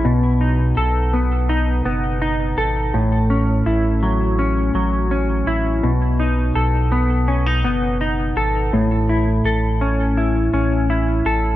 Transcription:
X:1
M:4/4
L:1/16
Q:1/4=83
K:Bmix
V:1 name="Clean electric guitar"
B,,2 D2 A2 B,2 D2 B,2 D2 A2 | A,,2 C2 E2 F,2 C2 F,2 C2 E2 | B,,2 D2 A2 B,2 C D B,2 D2 A2 | A,,2 E2 A2 C2 E2 C2 E2 A2 |]
V:2 name="Sub bass" clef=bass
B,,,4 B,,,6 F,,,4 G,,,2 | A,,,4 A,,,6 A,,,4 A,,,2 | B,,,4 B,,,6 F,,,4 G,,,2 | A,,,4 A,,,6 A,,,4 A,,,2 |]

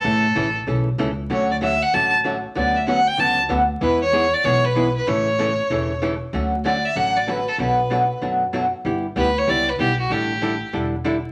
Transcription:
X:1
M:4/4
L:1/8
Q:"Swing" 1/4=191
K:D
V:1 name="Fiddle"
A3 z4 z | c d e f a z3 | d e f g a z3 | B c2 d c B2 B |
c6 z2 | z2 d e f d B A | B4 z4 | z2 B c d B G F |
G4 z4 |]
V:2 name="Hollow-body jazz guitar"
[C,E,A,CA] z [C,E,A,CA] z [C,E,A,CA] z [C,E,A,CA] z | [D,F,A,CF] z [D,F,A,CF] z [D,F,A,CF] z [D,F,A,CF] z | [D,F,B,CF] z [D,F,B,CF] z [D,F,B,CF] z [D,F,B,CF] z | [E,^G,B,E^G] z [E,G,B,EG] z [E,G,B,EG] z [E,G,B,EG] z |
[C,E,A,CA] z [C,E,A,CA] z [C,E,A,CA] z [C,E,A,CA] z | [D,F,A,CF] z [D,F,A,CF] z [D,F,A,CF] z [D,F,A,CF] z | [B,,F,A,DF] z [B,,F,A,DF] z [B,,F,A,DF] z [B,,F,A,DF] z | [G,B,EG] z [G,B,EG] z [G,B,EG] z [G,B,EG] z |
[D,G,DEA] z [D,G,DEA] z [D,G,DEA] z [D,G,DEA] z |]
V:3 name="Upright bass" clef=bass
A,,2 A,,,2 B,,,2 C,,2 | D,,4 A,,,4 | D,,4 C,,2 D,,2 | E,,4 B,,,4 |
A,,,4 E,,,4 | D,,4 A,,,4 | B,,,4 F,,4 | G,,,2 D,,2 C,,2 B,,,2 |
A,,,4 E,,,4 |]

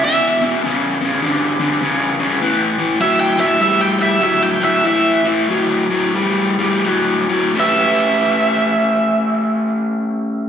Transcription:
X:1
M:4/4
L:1/8
Q:"Swing" 1/4=95
K:Amix
V:1 name="Lead electric guitar"
e z6 z | z2 (3e g e (3e g e (3e g e | e z6 z | e8 |]
V:2 name="Overdriven electric guitar" clef=bass
[E,,B,,] [E,,B,,] [E,,C,] [E,,C,] [E,,D,] [E,,D,] [E,,C,] [E,,C,] | [A,,E,] [A,,E,] [A,,F,] [A,,F,] [A,,G,] [A,,G,] [A,,F,] [A,,F,] | [A,,E,] [A,,E,] [A,,F,] [A,,F,] [A,,G,] [A,,G,] [A,,F,] [A,,F,] | [A,CGB]8 |]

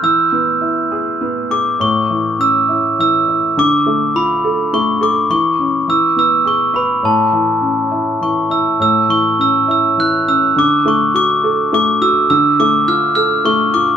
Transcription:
X:1
M:3/4
L:1/8
Q:1/4=103
K:A
V:1 name="Glockenspiel"
e'2 z3 d' | c'2 e'2 e'2 | d'2 b2 c' d' | c'2 e' e' c' b |
a4 c' e' | e' c' e' e' f' e' | d' c' d'2 d' e' | e' d' =f' f' c' d' |]
V:2 name="Felt piano"
E, B, E G B, G | A,, E, C E E, E | D, A, =F A A, A | E, C E, B, G B |
A,, E, C E E, E | A,, E, C E E, C | D, A, F A A, F | D, A, =F A A, F |]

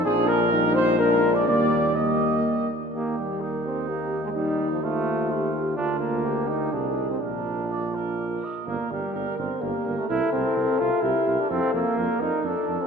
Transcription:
X:1
M:3/4
L:1/16
Q:1/4=126
K:Eb
V:1 name="Cornet"
A2 B4 c2 B3 d | d4 e6 z2 | B8 e4- | e4 c4 c4 |
B8 e4 | d8- d2 z2 | [K:Bb] d2 d2 d2 d2 d2 d2 | =e2 e2 e2 e2 e2 e2 |
f2 f2 d2 d2 e2 e2 |]
V:2 name="Trumpet"
A2 B4 c2 B3 d | d4 e6 z2 | G4 E8 | E4 F4 F4 |
F4 G4 A4 | B4 d2 B4 e2 | [K:Bb] B2 B2 B2 B2 B2 B2 | B2 B2 B2 B2 B2 B2 |
A2 A2 B2 B2 A2 A2 |]
V:3 name="French horn"
D4 E4 D4 | B,4 B,6 z2 | G4 B4 G4 | E4 F4 G4 |
F4 G4 A4 | F8- F2 z2 | [K:Bb] z4 B4 G4 | A8 G4 |
A4 B4 A4 |]
V:4 name="Trombone"
F,4 G,4 A,4 | G,4 G,6 z2 | B,2 G,4 C2 B,3 A, | G,3 F, =A,6 z2 |
D2 B,4 E2 D3 C | D8 z4 | [K:Bb] B,2 G,4 C2 B,3 A, | =E2 C4 F2 E3 D |
C2 B,4 E2 D3 C |]
V:5 name="Tuba" clef=bass
B,,,12 | E,,8- E,,2 z2 | E,,12- | E,,12 |
D,,8 C,,4 | B,,,8- B,,,2 z2 | [K:Bb] G,,,2 G,,,2 G,,,2 G,,,2 G,,,2 G,,,2 | C,,2 C,,2 C,,2 C,,2 C,,2 C,,2 |
F,,2 F,,2 F,,2 F,,2 F,,2 F,,2 |]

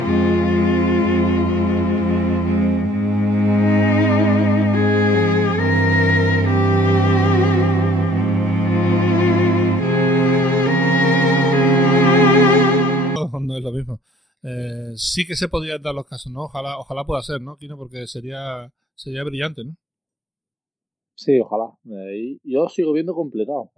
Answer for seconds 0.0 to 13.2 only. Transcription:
X:1
M:3/4
L:1/8
Q:1/4=70
K:Fm
V:1 name="Cello"
F4- F z | z E3 A2 | B2 G4 | z F3 A2 |
B2 A4 |]
V:2 name="Cello"
C C2 C2 C | C4 C2 | C2 C4 | C4 C2 |
C2 C4 |]
V:3 name="Cello" clef=bass
A, A,2 A,2 A, | A,4 A, F, | =E,2 E,4 | F,4 F,2 |
F,2 F,4 |]
V:4 name="Cello" clef=bass
F,,2 F,,2 F,,2 | A,,6 | G,,6 | A,,4 C,2 |
D,6 |]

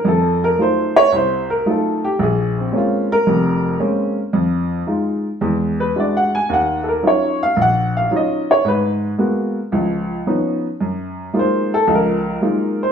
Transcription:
X:1
M:4/4
L:1/8
Q:"Swing" 1/4=112
K:Fphr
V:1 name="Upright piano"
=A B c d c B A =G | A C F B3 z2 | z4 z =B (3=d ^f ^g | g [=AB] d f g f e d |
_c z6 z | z2 c =A B3 c |]
V:2 name="Upright piano"
F,,2 [G,=A,EF] z C,,2 [G,A,EF] z | B,,,2 [A,B,CD] z [F,,,F,,]2 [A,B,CD] z | F,,2 [A,EF] z [=E,,^G,]2 [G,=D=E^F] z | E,,2 [G,DEF] z B,,,2 [G,DEF] z |
A,,2 [A,B,_CG] z [D,,F,]2 [F,CDE] z | G,,2 [G,A,B,EF] z [D,,F,]2 [G,A,B,EF] z |]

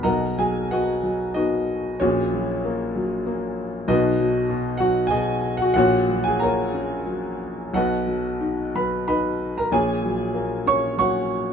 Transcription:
X:1
M:3/4
L:1/16
Q:1/4=93
K:B
V:1 name="Grand piano"
[Adfa]2 [Gg]2 [Fdf]4 [DFd]4 | [CFGc]8 z4 | [DFBd]6 [Ff]2 [Gdg]3 [Ff] | [Fcf]3 [Gg] [Aca]6 z2 |
[FBdf]6 [Bb]2 [Bdb]3 [Aa] | [Gcg]6 [cc']2 [cfc']4 |]
V:2 name="Grand piano" clef=bass
[B,,,B,,]2 F,2 B,2 F,2 B,4 | [A,,,A,,]2 F,2 A,2 F,2 A,4 | [B,,,B,,]2 F,2 B,,2 F,2 B,,4 | [A,,,A,,]2 F,2 A,2 C2 F,4 |
[B,,,B,,]2 F,2 D2 F,2 D4 | [A,,,A,,]2 F,2 A,2 C2 F,4 |]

